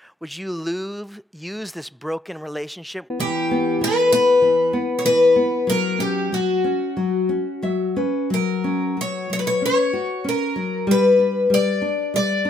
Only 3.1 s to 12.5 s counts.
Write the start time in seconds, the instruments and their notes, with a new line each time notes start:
3.20 nylon-string guitar E3, twelve-string acoustic guitar G4
3.51 nylon-string guitar B3
3.81 nylon-string guitar E3, twelve-string acoustic guitar B4
4.12 nylon-string guitar B3, twelve-string acoustic guitar B4
4.42 nylon-string guitar E3
4.73 nylon-string guitar B3
4.99 twelve-string acoustic guitar C#5
5.05 nylon-string guitar E3, twelve-string acoustic guitar B4
5.36 nylon-string guitar B3
5.67 nylon-string guitar F#3, twelve-string acoustic guitar A#4
5.99 nylon-string guitar C#4, twelve-string acoustic guitar G4
6.32 nylon-string guitar F#3, twelve-string acoustic guitar F#4
6.64 nylon-string guitar C#4
6.97 nylon-string guitar F#3
7.29 nylon-string guitar C#4
7.62 nylon-string guitar F#3 E5
7.96 nylon-string guitar C#4 B4
8.30 nylon-string guitar F#3, twelve-string acoustic guitar A#4
8.64 nylon-string guitar C#4
8.97 nylon-string guitar F#4
9.01 twelve-string acoustic guitar C#5
9.30 nylon-string guitar F#3, twelve-string acoustic guitar C#5
9.39 twelve-string acoustic guitar B4
9.47 twelve-string acoustic guitar C#5
9.62 nylon-string guitar C#4, twelve-string acoustic guitar C#5
9.93 nylon-string guitar F#4
10.24 nylon-string guitar C#4
10.29 twelve-string acoustic guitar A#4
10.56 nylon-string guitar F#3
10.87 nylon-string guitar G3
10.91 twelve-string acoustic guitar B4
11.19 nylon-string guitar D4
11.50 nylon-string guitar G3, twelve-string acoustic guitar D5
11.82 nylon-string guitar D4
12.14 nylon-string guitar G3, twelve-string acoustic guitar D5
12.45 nylon-string guitar D4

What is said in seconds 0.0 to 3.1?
Would you use this broken relationship?